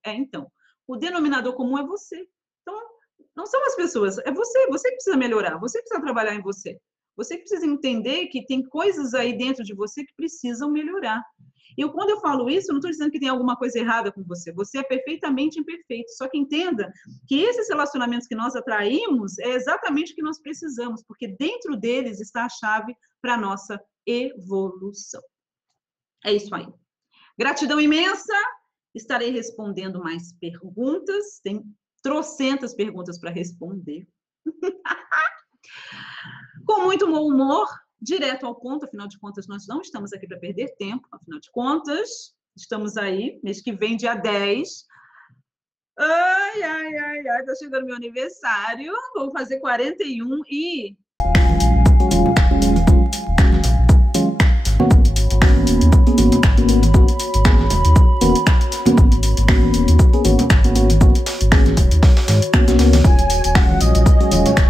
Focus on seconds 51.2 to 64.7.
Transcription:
Already playing: ambient pad F5 G#5
51.24 sub bass D#1
51.35 fm electric piano F#3 G#3 C#4 F4, finger snap, kick, snare, open hi-hat
51.49 high conga
51.60 sub bass A#1, open hi-hat, shaker
51.75 sub bass A#1
51.86 kick, shaker
52.00 fm electric piano F#3 G#3 C#4 F#4, closed hi-hat
52.11 sub bass D#1, fm electric piano F#3 G#3 C#4 F4, open hi-hat, high conga, shaker
52.26 low conga
52.36 sub bass D#1, finger snap, kick, snare, shaker
52.51 fm electric piano F#3 G#3 C#4 F4
52.62 fm electric piano F#3 G#3 C#4 F4, open hi-hat, shaker
52.76 closed hi-hat, high conga
52.87 fm electric piano F#3 G#3 C#4 F4, kick, shaker
53.13 open hi-hat, shaker
53.27 sub bass D#1
53.38 fm electric piano F#3 G#3 C#4 F#4, finger snap, kick, snare, shaker
53.52 snare, high conga
53.64 sub bass A#1, open hi-hat, low conga, shaker
53.78 sub bass A#1
53.89 kick, shaker
54.14 fm electric piano F#3 G#3 C#4 F4, open hi-hat, high conga, shaker
54.40 finger snap, kick, snare, shaker
54.65 sub bass G#1, ambient pad F#4, snare, open hi-hat, shaker
54.79 fm electric piano A#3 B3 C#4 F#4, ambient pad C#5, high conga, low conga
54.91 sub bass G#1, fm electric piano A#3 B3 C#4, ambient pad B5, kick, shaker
55.05 closed hi-hat
55.16 open hi-hat, shaker
55.30 sub bass G#1, closed hi-hat
55.41 fm electric piano A#3 B3 C#4 F#4, finger snap, kick, snare, open hi-hat
55.57 high conga
55.67 sub bass D#1, open hi-hat, shaker
55.81 sub bass D#2, closed hi-hat
55.92 kick, shaker
56.07 fm electric piano A#3 B3 C#4 G#4, closed hi-hat
56.18 sub bass G#1, fm electric piano A#3 B3 C#4 F#4, open hi-hat, high conga, shaker
56.32 closed hi-hat, low conga
56.43 sub bass G#1, finger snap, kick, snare, shaker
56.57 fm electric piano A#3 B3 C#4 F#4, closed hi-hat
56.69 fm electric piano A#3 B3 C#4 F#4, open hi-hat, shaker
56.83 closed hi-hat, high conga
56.94 fm electric piano A#3 B3 C#4 F#4, kick, shaker
57.08 closed hi-hat
57.20 open hi-hat, shaker
57.34 sub bass G#1, closed hi-hat
57.45 fm electric piano A#3 B3 C#4 G#4, finger snap, kick, snare, shaker
57.59 snare, high conga
57.70 sub bass D#1, open hi-hat, low conga, shaker
57.85 sub bass D#2, closed hi-hat
57.96 kick, shaker
58.21 sub bass D#1, fm electric piano A#3 B3 C#4 F#4, open hi-hat, high conga, shaker
58.35 closed hi-hat
58.47 finger snap, kick, snare, shaker
58.61 closed hi-hat
58.72 snare, open hi-hat, shaker
58.85 fm electric piano A#3 B3 C#4 F#4, closed hi-hat, high conga, low conga
58.97 sub bass G#1, fm electric piano A#3 B3 C#4, kick, shaker
59.12 closed hi-hat
59.23 open hi-hat, shaker
59.37 sub bass G#1, closed hi-hat
59.48 fm electric piano A#3 B3 C#4 F#4, finger snap, kick, snare, open hi-hat
59.62 high conga
59.74 sub bass D#1, open hi-hat, shaker
59.88 sub bass D#2, closed hi-hat
59.99 kick, shaker
60.13 fm electric piano A#3 B3 C#4 G#4, closed hi-hat
60.24 sub bass G#1, fm electric piano A#3 B3 C#4 F#4, open hi-hat, high conga, shaker
60.39 closed hi-hat, low conga
60.50 sub bass G#1, finger snap, kick, snare, shaker
60.64 fm electric piano A#3 B3 C#4 F#4, closed hi-hat
60.75 fm electric piano A#3 B3 C#4 F#4, open hi-hat, shaker
60.90 closed hi-hat, high conga
61.01 fm electric piano A#3 B3 C#4 F#4, kick, shaker
61.15 closed hi-hat
61.26 snare, open hi-hat
61.41 sub bass G#1, closed hi-hat
61.52 fm electric piano A#3 B3 C#4 G#4, finger snap, kick, snare, open hi-hat
61.66 snare, closed hi-hat, high conga
61.77 sub bass D#1, kick, open hi-hat, low conga, shaker
61.91 sub bass D#2, closed hi-hat
62.03 kick, snare, open hi-hat
62.17 snare, open hi-hat
62.28 sub bass G#2, snare, open hi-hat, high conga
62.42 closed hi-hat
62.53 fm electric piano A#3 B3 C#4 F#4, finger snap, kick, shaker
62.68 sub bass B1, fm electric piano A#3 B3 C#4 F#4, snare, closed hi-hat, shaker
62.79 sub bass C#2, fm electric piano A#3 B3 C#4 F#4, snare, open hi-hat
62.93 snare, closed hi-hat, open hi-hat, high conga, low conga
63.04 sub bass D#1, fm electric piano F#3 G#3 C#4 F4, soft synth lead G#5, kick, tambourine, shaker
63.19 closed hi-hat
63.29 ambient pad D#5, open hi-hat, tambourine, shaker
63.43 sub bass D#1, ambient pad G#5, closed hi-hat, tambourine
63.55 fm electric piano F#3 G#3 C#4 F4, soft synth lead F#5, finger snap, kick, snare, open hi-hat, tambourine
63.69 soft synth lead F#5, high conga
63.81 sub bass A#1, soft synth lead D#5, open hi-hat, tambourine, shaker
63.95 sub bass A#1, closed hi-hat, tambourine
64.06 kick, tambourine, shaker
64.20 fm electric piano F#3 G#3 C#4 F#4, closed hi-hat
64.31 sub bass D#1, fm electric piano F#3 G#3 C#4 F4, open hi-hat, tambourine, high conga, shaker
64.46 soft synth lead C#5, closed hi-hat, tambourine, low conga
64.57 sub bass D#1, finger snap, kick, snare, tambourine, shaker

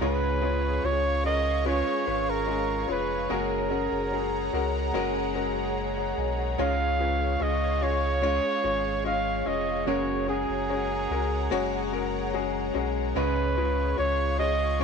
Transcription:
Already playing: analog synth pad G#4 C#5
0.00 sub bass C#2, grand piano G#2 G#3 C#4 F4 C#5, steel-string acoustic guitar C#3 G#3 C#4 F4 G#4, flugelhorn B4, analog synth pad F5 C#6
0.42 grand piano G#3 C#4 F4 C#5, steel-string acoustic guitar C#4 F4 G#4
0.84 sub bass C#2, grand piano G#3 C#4 F4 C#5, flugelhorn C#5
1.24 grand piano G#3 C#4 F4 A#4, flugelhorn D#5
1.65 steel-string acoustic guitar G#3 C#4 F4, grand piano G#3 C#4 F4 B4, flugelhorn C#5
1.69 steel-string acoustic guitar G#4
2.06 sub bass G#1, grand piano G#3 C#4 F4 B4
2.30 flugelhorn A#4
2.46 grand piano G#3 C#4 F4 D#5
2.87 sub bass F1, grand piano G#3 C#4 F4 C#5, flugelhorn B4
3.29 sub bass F#1, grand piano C#3 G#3 C#4 F#4 A#4, steel-string acoustic guitar F#3 A#3 C#4 F#4 G#4, flugelhorn A#4, analog synth pad F#5 A#5
3.70 grand piano G#3 C#4 F#4 A#4, steel-string acoustic guitar C#4 F#4 G#4
3.91 sub bass F#1
4.12 grand piano G#3 C#4 F#4 G#4
4.53 sub bass C#2, grand piano G#3 C#4 F#4 A#4
4.93 sub bass F#1, grand piano G#3 C#4 F#4 A#4, steel-string acoustic guitar A#3 C#4 F#4
4.97 steel-string acoustic guitar G#4
5.35 grand piano G#3 C#4 F#4 A#4
5.97 grand piano C#5 F#5
6.17 sub bass B1, grand piano D#5 G#5
6.38 grand piano C#5 F#5
6.58 sub bass C#2, grand piano G#2 G#3 C#4 F4 C#5, steel-string acoustic guitar C#3 G#3 C#4 F4 G#4, analog synth pad F5 C#6, flugelhorn F5
6.99 grand piano G#3 C#4 F4 B4, steel-string acoustic guitar C#4 F4 G#4
7.40 sub bass C#2, grand piano G#3 C#4 F4 C#5, flugelhorn D#5
7.81 grand piano G#3 C#4 F4 D#5, flugelhorn C#5
8.22 steel-string acoustic guitar G#3 C#4 F4, grand piano G#3 C#4 F4 C#5
8.26 steel-string acoustic guitar G#4
8.63 sub bass G#1, grand piano G#3 C#4 F4 C#5
9.04 grand piano G#3 C#4 F4 D#5, flugelhorn F5
9.45 sub bass F1, grand piano G#3 C#4 F4 C#5, flugelhorn D#5
9.86 sub bass F#1, grand piano C#3 G#3 C#4 F#4 A#4, steel-string acoustic guitar F#3 A#3 C#4 F#4 G#4, flugelhorn C#5, analog synth pad F#5 A#5
10.27 grand piano G#3 C#4 F#4 G#4, steel-string acoustic guitar C#4 F#4 G#4, flugelhorn G#4
10.49 sub bass F#1
10.69 grand piano G#3 C#4 F#4 C#5
11.10 sub bass C#2, grand piano G#3 C#4 F#4 A#4
11.50 sub bass F#1, grand piano G#3 C#4 F#4 C#5, steel-string acoustic guitar A#3 C#4 F#4 G#4
11.93 grand piano G#3 C#4 F#4 A#4
12.33 grand piano G#3 C#4 F#4 G#4
12.74 sub bass B1, grand piano G#3 C#4 F#4 G#4
13.15 sub bass C#2, grand piano G#2 G#3 C#4 F4 C#5, steel-string acoustic guitar C#3 G#3 C#4 F4 G#4, analog synth pad G#4 F5 C#6, flugelhorn B4
13.56 grand piano G#3 C#4 F4 B4, steel-string acoustic guitar C#4 F4 G#4
13.97 sub bass C#2, grand piano G#3 C#4 F4 C#5, flugelhorn C#5
14.39 grand piano G#3 C#4 F4 C#5, flugelhorn D#5
14.79 steel-string acoustic guitar G#3, grand piano G#3 C#4 F4, flugelhorn C#5

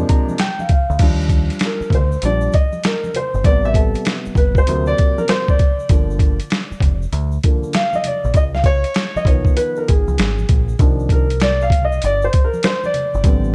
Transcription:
Already playing: grand piano C3 F3 G#3 A#3 D4
0.09 grand piano A#5, kick, closed hi-hat, shaker
0.29 high conga, shaker
0.38 grand piano G5, snare, closed hi-hat, shaker
0.59 grand piano F5, high conga, shaker
0.69 grand piano F5, kick, closed hi-hat, high conga, low conga, shaker
0.90 picked electric bass D2, shaker
0.99 picked electric bass D#2, grand piano F3 G3 D4, kick, closed hi-hat, crash, shaker
1.21 shaker
1.29 kick, closed hi-hat, shaker
1.50 closed hi-hat, shaker
1.59 snare, closed hi-hat, shaker
1.65 grand piano A#4
1.81 muted picked electric bass stroke, shaker
1.90 picked electric bass D2, kick, closed hi-hat, low conga, shaker
1.95 grand piano C5
2.12 shaker
2.22 picked electric bass A#1, grand piano F3 G3 D4 D5, closed hi-hat, shaker
2.41 shaker
2.52 grand piano D#5, kick, closed hi-hat, shaker
2.73 high conga, shaker
2.83 grand piano A#4, snare, closed hi-hat, shaker
3.04 high conga, shaker
3.14 grand piano C5, closed hi-hat, low conga, shaker
3.34 picked electric bass G1, shaker
3.44 picked electric bass A1, grand piano C3 G3 B3 D5, kick, closed hi-hat, shaker
3.65 grand piano E5, shaker
3.74 grand piano A4, kick, closed hi-hat, shaker
3.94 closed hi-hat, shaker
4.05 snare, closed hi-hat, shaker
4.25 muted picked electric bass stroke, shaker
4.35 picked electric bass G1, grand piano B4, kick, closed hi-hat, low conga, shaker
4.55 grand piano C5, kick, shaker
4.67 picked electric bass D2, grand piano C3 F#3 A#3, closed hi-hat, shaker
4.86 grand piano D5, shaker
4.98 kick, closed hi-hat, shaker
5.18 grand piano A#4, high conga, shaker
5.28 grand piano C5, snare, closed hi-hat, shaker
5.48 grand piano D5, kick, high conga, shaker
5.59 kick, closed hi-hat, low conga, shaker
5.79 shaker
5.89 picked electric bass G1, grand piano D3 F3 A#3, kick, closed hi-hat, shaker
6.10 shaker
6.19 kick, closed hi-hat, shaker
6.40 closed hi-hat, shaker
6.50 snare, closed hi-hat, shaker
6.72 muted picked electric bass stroke, shaker
6.80 picked electric bass F1, kick, closed hi-hat, low conga, shaker
7.02 shaker
7.13 picked electric bass D2, closed hi-hat, shaker
7.32 shaker
7.43 grand piano D3 F3 A#3, kick, closed hi-hat, shaker
7.63 high conga, shaker
7.73 grand piano F5, snare, closed hi-hat, shaker
7.93 grand piano D#5, high conga, shaker
8.04 grand piano D5, closed hi-hat, low conga, shaker
8.24 picked electric bass A#1, shaker
8.34 picked electric bass C#2, grand piano D#5, kick, closed hi-hat, shaker
8.55 grand piano F5, snare, shaker
8.64 grand piano C#5, kick, closed hi-hat, shaker
8.84 closed hi-hat, shaker
8.94 snare, closed hi-hat, shaker
9.16 grand piano D#5, muted picked electric bass stroke, high conga, shaker
9.25 picked electric bass B1, grand piano D#3 F3 B3 C#5, kick, closed hi-hat, low conga, shaker
9.45 kick, shaker
9.57 grand piano B4, closed hi-hat, high conga, shaker
9.76 grand piano A#4, shaker
9.88 picked electric bass G#1, grand piano G#4, kick, closed hi-hat, shaker
10.08 picked electric bass C#2, high conga, shaker
10.18 picked electric bass G#1, snare, closed hi-hat, shaker
10.38 high conga, shaker
10.49 picked electric bass A#1, kick, closed hi-hat, high conga, low conga, shaker
10.69 shaker
10.79 picked electric bass C2, grand piano D#3 F3 A#3 D4, kick, closed hi-hat, shaker
11.00 shaker
11.09 grand piano A#4, kick, closed hi-hat, shaker
11.30 closed hi-hat, shaker
11.40 grand piano D5, snare, closed hi-hat, shaker
11.61 grand piano F5, shaker
11.70 kick, closed hi-hat, low conga, shaker
11.85 grand piano D#5
11.92 shaker
12.02 picked electric bass G1, grand piano D5, closed hi-hat, shaker
12.22 grand piano C5, shaker
12.33 kick, closed hi-hat, shaker
12.44 grand piano A#4
12.54 high conga, shaker
12.63 grand piano C5, snare, closed hi-hat, shaker
12.84 grand piano D5, high conga, shaker
12.94 closed hi-hat, low conga, shaker
13.14 picked electric bass G1, shaker
13.24 picked electric bass A1, grand piano D3 G3 B3 C4, kick, closed hi-hat, shaker
13.44 shaker

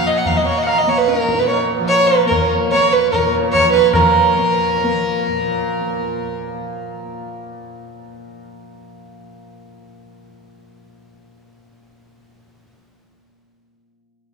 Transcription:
Already playing: tanpura A#2 F3 A#3
0.07 violin D#5
0.17 violin F#5
0.25 violin F5, tabla tin, tabla ge
0.37 violin D#5
0.42 tanpura A#3, tabla na
0.47 violin C#5
0.57 violin D#5
0.63 violin F#5
0.67 violin F5, tabla na
0.78 violin D#5
0.87 tanpura A#3, violin C#5
0.98 violin B4
1.08 violin A#4, tabla te
1.19 tabla te
1.29 tabla ke
1.34 tanpura A#2
1.39 violin B4, tabla te
1.49 violin C#5, tabla na
1.79 tanpura F3
1.89 violin C#5, tabla tin
2.07 violin B4, tabla na
2.26 tanpura A#3, violin A#4
2.31 tabla na, tabla ge
2.72 tanpura A#3, violin C#5, tabla na
2.93 violin B4
3.12 violin A#4, tabla na, tabla ge
3.17 tanpura A#2
3.33 tabla te
3.52 violin C#5, tabla na, tabla ge
3.64 tanpura F3
3.73 violin B4, tabla te
3.94 tanpura F3, violin A#4, tabla na, tabla ge
4.38 tanpura A#3
4.84 tanpura A#3
5.29 tanpura A#2

